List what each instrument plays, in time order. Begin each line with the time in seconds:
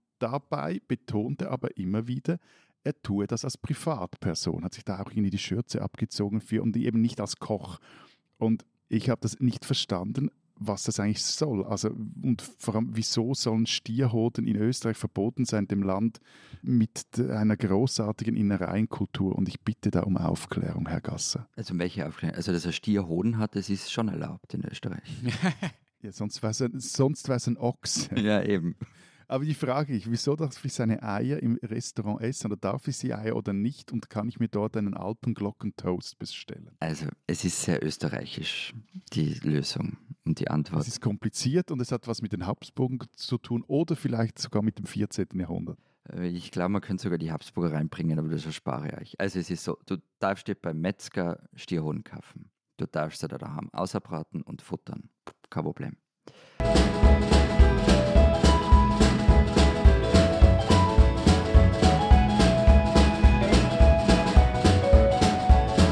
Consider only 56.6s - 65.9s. Already playing: clean electric guitar E5
56.63 upright bass G#1, steel-string acoustic guitar E3 G#3 B3 E4, honky-tonk piano G#4 B4 E5, snare
56.69 snare
56.74 upright bass B1, steel-string acoustic guitar E2 B2 E3 G#3 B3 E4, honky-tonk piano G#4 B4 E5, snare, hi-hat pedal
56.92 steel-string acoustic guitar E3 G#3 B3 E4, honky-tonk piano G#4 B4 E5, muted upright bass stroke, snare
57.02 upright bass D2, steel-string acoustic guitar E3 G#3 B3 E4, honky-tonk piano G#4 B4 E5, kick, snare
57.20 steel-string acoustic guitar E3 G#3 B3 E4, honky-tonk piano G#4 B4 E5, muted upright bass stroke, snare
57.26 snare
57.30 upright bass C#2, steel-string acoustic guitar E2 B2 E3 G#3 B3 E4, honky-tonk piano G#4 B4 E5, snare, hi-hat pedal
57.48 steel-string acoustic guitar E3 G#3 B3 E4, honky-tonk piano G#4 B4 E5, muted upright bass stroke, snare
57.59 upright bass E1, steel-string acoustic guitar E2 B2 E3 G#3 B3 E4, clean electric guitar G4, honky-tonk piano G#4 B4 E5, kick, snare
57.77 upright bass G#1, steel-string acoustic guitar E3 G#3 B3 E4, honky-tonk piano G#4 B4 E5, clean electric guitar B4, snare
57.82 snare
57.87 upright bass B1, steel-string acoustic guitar E2 B2 E3 G#3 B3 E4, honky-tonk piano G#4 B4 E5, clean electric guitar D5, snare, hi-hat pedal
58.04 steel-string acoustic guitar E3 G#3 B3 E4, honky-tonk piano G#4 B4 E5, muted upright bass stroke, snare
58.14 upright bass D2, steel-string acoustic guitar E3 G#3 B3 E4, honky-tonk piano G#4 B4 E5, clean electric guitar E5, kick, snare
58.32 steel-string acoustic guitar E3 G#3 B3 E4, honky-tonk piano G#4 B4 E5, clean electric guitar G5, muted upright bass stroke, snare
58.38 snare
58.43 upright bass C#2, steel-string acoustic guitar E2 B2 E3 G#3 B3 E4, honky-tonk piano G#4 B4 E5, clean electric guitar B5, snare, hi-hat pedal
58.60 steel-string acoustic guitar E3 G#3 B3 E4, honky-tonk piano G#4 B4 E5, clean electric guitar B5, snare
58.70 upright bass E1, steel-string acoustic guitar E2 B2 E3 G#3 B3 E4, honky-tonk piano G#4 B4 E5, kick, snare
58.89 upright bass G#1, steel-string acoustic guitar E3 G#3 B3 E4, honky-tonk piano G#4 B4 E5, snare
58.95 snare
58.99 upright bass B1, steel-string acoustic guitar E2 B2 E3 G#3 B3 E4, honky-tonk piano G#4 B4 E5, snare, hi-hat pedal
59.17 steel-string acoustic guitar E3 G#3 B3 E4, honky-tonk piano G#4 B4 E5, muted upright bass stroke, snare
59.28 upright bass D2, steel-string acoustic guitar E3 G#3 B3 E4, honky-tonk piano G#4 B4 E5, kick, snare
59.46 steel-string acoustic guitar E3 G#3 B3 E4, honky-tonk piano G#4 B4 E5, muted upright bass stroke, snare
59.51 snare
59.56 upright bass C#2, steel-string acoustic guitar E2 B2 E3 G#3 B3 E4, honky-tonk piano G#4 B4 E5, snare, hi-hat pedal
59.73 steel-string acoustic guitar E3 G#3 B3 E4, honky-tonk piano G#4 B4 E5, muted upright bass stroke, snare
59.84 upright bass A1, steel-string acoustic guitar A2 E3 A3 C#4 E4, clean electric guitar G4, honky-tonk piano A4 C#5 E5, kick, snare
60.01 upright bass C#2, steel-string acoustic guitar A3 C#4 E4, honky-tonk piano A4 C#5 E5, clean electric guitar B4, snare
60.08 honky-tonk piano A4 C#5, snare
60.13 upright bass E2, steel-string acoustic guitar A2 E3 A3 C#4 E4, clean electric guitar E5, honky-tonk piano E5, snare, hi-hat pedal
60.29 steel-string acoustic guitar A3 C#4 E4, honky-tonk piano A4 C#5 F#5, muted upright bass stroke, snare
60.40 upright bass F#2, steel-string acoustic guitar E3 A3 C#4 E4, honky-tonk piano A4 C#5 E5, clean electric guitar E5, kick, snare
60.57 steel-string acoustic guitar A3 C#4 E4, honky-tonk piano A4 C#5 E5, clean electric guitar G5, muted upright bass stroke, snare
60.65 honky-tonk piano A4, snare
60.69 upright bass F#2, steel-string acoustic guitar A2 E3 A3 C#4 E4, honky-tonk piano C#5 E5, clean electric guitar B5, snare, hi-hat pedal
60.86 steel-string acoustic guitar A3 C#4 E4, honky-tonk piano A4 C#5 E5, clean electric guitar A5, muted upright bass stroke, snare
60.98 upright bass A1, steel-string acoustic guitar A2 E3 A3 C#4 E4, honky-tonk piano A4 C#5 E5, kick, snare
61.14 upright bass C#2, steel-string acoustic guitar A3 C#4 E4, honky-tonk piano A4 C#5 E5, snare
61.21 snare
61.26 upright bass E2, steel-string acoustic guitar A2 E3 A3 C#4 E4, honky-tonk piano A4 C#5 F#5, snare, hi-hat pedal
61.43 steel-string acoustic guitar A3 C#4 E4, honky-tonk piano A4 C#5 E5, muted upright bass stroke, snare
61.54 upright bass F#2, steel-string acoustic guitar E3 A3 C#4 E4, honky-tonk piano A4 C#5 E5, kick, snare
61.71 steel-string acoustic guitar A3 C#4 E4, honky-tonk piano A4 C#5 E5, muted upright bass stroke, snare
61.77 snare
61.81 upright bass D#2, steel-string acoustic guitar A2 E3 A3 C#4 E4, honky-tonk piano A4 C#5 E5, clean electric guitar F#5, snare, hi-hat pedal
61.99 steel-string acoustic guitar A3 C#4 E4, honky-tonk piano A4 C#5 E5, clean electric guitar G#5, snare
62.10 upright bass E1, steel-string acoustic guitar E2 B2 E3 G#3 B3 E4, honky-tonk piano B4 E5 G#5, clean electric guitar F#5, kick, snare
62.27 upright bass G#1, steel-string acoustic guitar E3 G#3 B3 E4, honky-tonk piano B4 E5 G#5, clean electric guitar G#5, snare
62.34 snare
62.39 upright bass B1, steel-string acoustic guitar E2 B2 E3 G#3 B3 E4, honky-tonk piano B4 E5 G#5, clean electric guitar E5, snare, hi-hat pedal
62.56 steel-string acoustic guitar E3 G#3 B3 E4, honky-tonk piano B4 E5 G#5, muted upright bass stroke, snare
62.67 upright bass D2, steel-string acoustic guitar E3 G#3 B3 E4, honky-tonk piano B4 E5 G#5, kick, snare
62.84 steel-string acoustic guitar E3 G#3 B3 E4, honky-tonk piano B4 E5 G#5, muted upright bass stroke, snare
62.90 snare
62.95 upright bass C#2, steel-string acoustic guitar E2 B2 E3 G#3 B3 E4, honky-tonk piano B4 E5 G#5, snare, hi-hat pedal
63.11 steel-string acoustic guitar E3 G#3 B3 E4, honky-tonk piano B4 E5 G#5, muted upright bass stroke, snare
63.22 upright bass E1, steel-string acoustic guitar E2 B2 E3 G#3 B3 E4, honky-tonk piano B4 E5 G#5, kick, snare
63.41 upright bass G#1, steel-string acoustic guitar E3 G#3 B3 E4, clean electric guitar G#4 E5, honky-tonk piano B4 E5, snare
63.46 snare
63.51 upright bass B1, steel-string acoustic guitar E2 B2 E3 G#3 B3 E4, honky-tonk piano B4 E5 G#5, clean electric guitar E5 G5, snare, hi-hat pedal
63.69 steel-string acoustic guitar E3 G#3 B3 E4, honky-tonk piano B4 E5 G#5, clean electric guitar E5, snare
63.80 upright bass D2, steel-string acoustic guitar E3 G#3 B3 E4, honky-tonk piano B4 E5 G#5, kick, snare
63.97 steel-string acoustic guitar E3 G#3 B3 E4, honky-tonk piano B4 E5 G#5, muted upright bass stroke, snare
64.03 snare
64.08 upright bass A#1, steel-string acoustic guitar E2 B2 E3 G#3 B3 E4, honky-tonk piano B4 E5 G#5, snare, hi-hat pedal
64.25 steel-string acoustic guitar E3 G#3 B3 E4, honky-tonk piano B4 E5 G#5, muted upright bass stroke, snare
64.35 upright bass B1, steel-string acoustic guitar B2 F#3 B3 D#4 F#4, honky-tonk piano B4 D#5 F#5, kick, snare
64.53 upright bass D#2, steel-string acoustic guitar B3 D#4 F#4, honky-tonk piano B4 D#5 F#5, snare
64.59 snare
64.64 upright bass F#2, steel-string acoustic guitar B2 F#3 B3 D#4 F#4, honky-tonk piano B4 D#5 F#5, clean electric guitar B4, snare, hi-hat pedal
64.81 steel-string acoustic guitar B3 D#4 F#4, honky-tonk piano B4 D#5 F#5, clean electric guitar C#5, snare
64.92 upright bass A2, steel-string acoustic guitar F#3 B3 D#4 F#4, honky-tonk piano B4 D#5 F#5, kick, snare
65.09 steel-string acoustic guitar B3 D#4 F#4, honky-tonk piano B4 D#5 F#5, clean electric guitar F#5, muted upright bass stroke, snare
65.16 snare
65.20 upright bass G#2, steel-string acoustic guitar B2 F#3 B3 D#4 F#4, honky-tonk piano B4 D#5 A5, clean electric guitar F#5, snare, hi-hat pedal
65.38 steel-string acoustic guitar B3 D#4 F#4, honky-tonk piano B4 D#5 F#5, muted upright bass stroke, snare
65.49 upright bass A1, steel-string acoustic guitar A2 E3 A3 C#4 E4, honky-tonk piano C#5 E5 A5, kick, snare
65.67 upright bass C#2, steel-string acoustic guitar A3 C#4 E4, honky-tonk piano C#5 E5 A5, snare
65.72 snare
65.77 upright bass E2, steel-string acoustic guitar A2 E3 A3 C#4 E4, honky-tonk piano C#5 E5 A5, snare, hi-hat pedal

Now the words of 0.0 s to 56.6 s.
dabei betont er aber immer wieder, er tue das als Privatperson, hat sich da auch irgendwie die Schürze abgezogen für und eben nicht als Koch. Und ich habe das nicht verstanden, was das eigentlich soll. Also, und vor allem, wieso sollen Stierhoden in Österreich verboten sein, dem Land mit einer großartigen Innereienkultur? Und ich bitte da um Aufklärung, Herr Gasser. Also welche Aufklärung? Also, dass er Stierhoden hat, das ist schon erlaubt in Österreich. ja, sonst wäre es ein, ein Ochs. Ja, eben. Aber die Frage ist, wieso darf ich seine Eier im Restaurant essen oder darf ich sie Eier oder nicht und kann ich mir dort einen Alpenglocken-Toast bestellen? Also es ist sehr österreichisch, die Lösung und die Antwort. Es ist kompliziert und es hat was mit den Habsburgen zu tun oder vielleicht sogar mit dem 14. Jahrhundert. Äh, ich glaube, man könnte sogar die Habsburger reinbringen, aber das erspare ich euch. Also es ist so, du darfst dir beim Metzger Stierhoden kaufen. Du darfst sie da daheim außerbraten und futtern. Kein Problem.